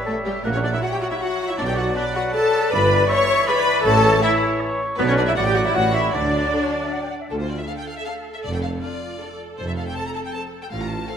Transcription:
Already playing: G3 C#5 E5
0.05 A3 A4
0.25 G3 G4
0.43 A#1 A#2 F#3 A#3 A#4 E5 F#5
0.53 C#4 C#5
0.63 D4 D5
0.73 E4 E5
0.82 F#4 C#5 F#5
0.92 G4 G5
1.01 F#4 F#5
1.11 E4 E5
1.19 F#4 F#5
1.47 E4 E5
1.57 B1 B2 D4 D5
1.66 G4 G5
1.75 F#4 F#5
1.94 D4 B4 D5
2.14 F#4 F#5
2.32 A4 A5
2.72 G1 G2 E3 B4 D5 B5
3.09 C#5 E5 C#6
3.47 B4 D5 B5
3.54 C#5
3.61 B4
3.85 A1 A2 A4 C#5 A5
4.22 E4 E5
4.60 C#5
4.97 B1 B2 F#3 B3 B4 D5
5.06 C#4 C#5
5.16 D4 D5
5.26 E4 E5
5.35 A1 A2 F#3 F#4 D5 F#5
5.45 G4 G5
5.54 F#4 F#5
5.64 E4 E5
5.74 A1 A2 G3 F#4 C#5 F#5
5.93 E4 E5
6.12 D2 D3 F#3 D4 D5
6.53 A4
6.63 C#5
6.72 D5
6.83 E5
6.93 F#5
7.02 G5
7.10 F#5
7.21 E5
7.31 D2 F4 A4
7.40 C5
7.50 D5
7.58 E5
7.68 D4 A4 F5
7.78 G5
7.88 F5
7.98 E5
8.06 D4 A4 F5
8.34 E5
8.44 F1 F2 D5
8.55 G5
8.63 F5
8.82 D4 F4 A4 D5
9.20 D4 A4
9.57 F1 F2 C5
9.68 E5
9.77 F5
9.86 G5
9.96 C4 A4 A5
10.06 A#5
10.15 A5
10.25 G5
10.33 C4 A4 A5
10.63 G5
10.70 A1 A2 F4 F5
10.80 A#5
10.88 A5
11.08 C4 A4 F5

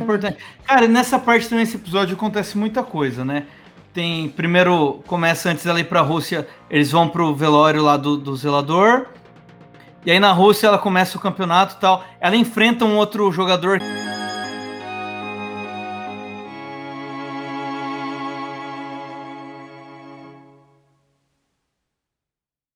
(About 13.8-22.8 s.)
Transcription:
Already playing: G#2 C4 G#4 G#6
14.04 D#4 F#4
14.43 C4 G#4
14.80 G#2 D#4 F#4 D#6
15.21 C4 G#4
15.64 D#4 F#4
16.07 C4 G#4
16.46 C#3 C#4 E4 C#6

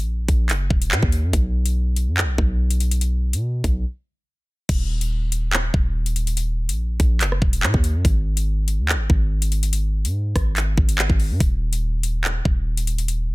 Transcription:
Already playing: A#1
0.28 A#1, kick, closed hi-hat
0.49 F#1, clap, closed hi-hat
0.70 D#1, kick
0.82 closed hi-hat
0.91 A#2, clap
1.03 D#2, kick
1.12 closed hi-hat
1.24 F#2
1.33 B1, kick, closed hi-hat
1.66 closed hi-hat
1.96 closed hi-hat
2.08 F#2
2.17 clap
2.23 B1
2.38 B1, kick
2.70 closed hi-hat
2.80 closed hi-hat
2.91 closed hi-hat
3.01 closed hi-hat
3.33 B2, closed hi-hat
3.64 B1, kick, closed hi-hat
4.69 D#1, kick, closed hi-hat, crash
5.01 closed hi-hat
5.32 closed hi-hat
5.53 clap
5.74 D#1, kick
6.06 closed hi-hat
6.16 closed hi-hat
6.27 closed hi-hat
6.37 closed hi-hat
6.69 A#1, closed hi-hat
7.00 A#1, kick, closed hi-hat
7.21 F#1, clap, closed hi-hat
7.32 cross-stick
7.42 D#1, kick
7.53 closed hi-hat
7.63 A#2, clap
7.74 D#2, kick
7.84 closed hi-hat
7.95 F#2
8.05 G#1, kick, closed hi-hat
8.37 closed hi-hat
8.68 closed hi-hat
8.79 D#2
8.89 clap
8.94 G#1
9.10 G#1, kick
9.42 closed hi-hat
9.52 closed hi-hat
9.63 closed hi-hat
9.73 closed hi-hat
10.05 G#2, closed hi-hat
10.36 G#1, kick, cross-stick, closed hi-hat
10.57 clap, closed hi-hat
10.78 G#1, kick
10.89 closed hi-hat
10.98 clap
11.10 G#1, kick
11.20 open hi-hat
11.31 G#2
11.40 D#1, kick, closed hi-hat
11.73 closed hi-hat
12.03 closed hi-hat
12.24 clap
12.45 D#1, kick
12.77 closed hi-hat
12.87 closed hi-hat
12.98 closed hi-hat
13.08 closed hi-hat

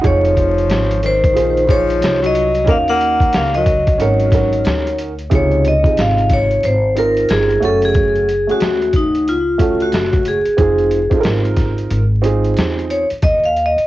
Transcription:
Already playing: F#5
0.01 F1 F3 D#4 F4 G#4 C#5, kick, closed hi-hat
0.07 C#5
0.25 closed hi-hat
0.37 kick, closed hi-hat
0.58 closed hi-hat
0.70 G#1, snare, closed hi-hat
0.91 closed hi-hat
1.03 D#3 C5, snare, closed hi-hat
1.24 kick, closed hi-hat
1.34 A#1 D#4 F4 G#4 C5, closed hi-hat
1.57 closed hi-hat
1.67 F3 D#4 F4 G#4 C#5, kick, closed hi-hat
1.90 closed hi-hat
2.01 C2, snare, closed hi-hat
2.22 F#3 D#5, closed hi-hat
2.35 closed hi-hat
2.55 closed hi-hat
2.65 D#2 A#3 C#4 D#4 F#4 A#4, kick, closed hi-hat
2.71 F5
2.88 A#3 F#5, closed hi-hat
3.01 closed hi-hat
3.20 kick, closed hi-hat
3.33 C#2 A#3 F5, snare, closed hi-hat
3.54 F#3 D#5, closed hi-hat
3.66 kick, closed hi-hat
3.87 kick, closed hi-hat
3.98 G#1 F#3 C#4 D#4 F#4 A#4 C#5, closed hi-hat
4.20 closed hi-hat
4.31 C#4 D#4 F#4 A#4, kick, snare, closed hi-hat
4.53 closed hi-hat
4.65 D2, snare, closed hi-hat
4.87 closed hi-hat
4.99 closed hi-hat
5.19 closed hi-hat
5.30 C#2 C3 D#4 F4, kick, closed hi-hat
5.34 G#4 C#5
5.51 closed hi-hat
5.65 D#5, closed hi-hat
5.83 C3 D#4 F4 G#4, muted upright bass stroke, kick, closed hi-hat
5.97 G#1 F5, snare, closed hi-hat
6.18 closed hi-hat
6.30 kick, snare, closed hi-hat
6.34 C#5
6.51 closed hi-hat
6.63 G#1 C5, closed hi-hat
6.95 C4 D#4 F4 A#4, closed hi-hat
7.17 closed hi-hat
7.29 G1 G#4, snare, closed hi-hat
7.50 closed hi-hat
7.60 F#1 A3 C#4 F#4 C#5, closed hi-hat
7.65 A4
7.82 G#4, closed hi-hat
7.94 kick, closed hi-hat
8.15 closed hi-hat
8.29 closed hi-hat
8.47 A3 C#4 F#4 G#4, closed hi-hat
8.51 F#4
8.60 D#2, snare, closed hi-hat
8.82 closed hi-hat
8.93 D#4, kick, closed hi-hat
9.15 closed hi-hat
9.27 C#2 F4, closed hi-hat
9.58 A3 C#4 F#4 A4, kick, closed hi-hat
9.80 F#4, closed hi-hat
9.92 F#1, snare, closed hi-hat
10.13 kick, closed hi-hat
10.25 G#4, closed hi-hat
10.45 muted upright bass stroke, closed hi-hat
10.57 F1 C4 D#4 F4 G#4, kick, closed hi-hat
10.78 closed hi-hat
10.91 closed hi-hat
11.10 C4 D#4 F4 A4, muted upright bass stroke, kick, closed hi-hat
11.20 A#4, closed hi-hat
11.25 G#1, snare
11.45 closed hi-hat
11.57 kick, snare, closed hi-hat
11.78 closed hi-hat
11.90 G#1, closed hi-hat
12.22 C4 D#4 F4 G#4, closed hi-hat
12.44 closed hi-hat
12.57 E2, snare, closed hi-hat
12.79 closed hi-hat
12.90 C#5, closed hi-hat
13.10 muted upright bass stroke, closed hi-hat
13.22 D#2 D#5, kick, closed hi-hat
13.44 F5, closed hi-hat
13.57 closed hi-hat
13.66 D#5
13.77 muted upright bass stroke, closed hi-hat

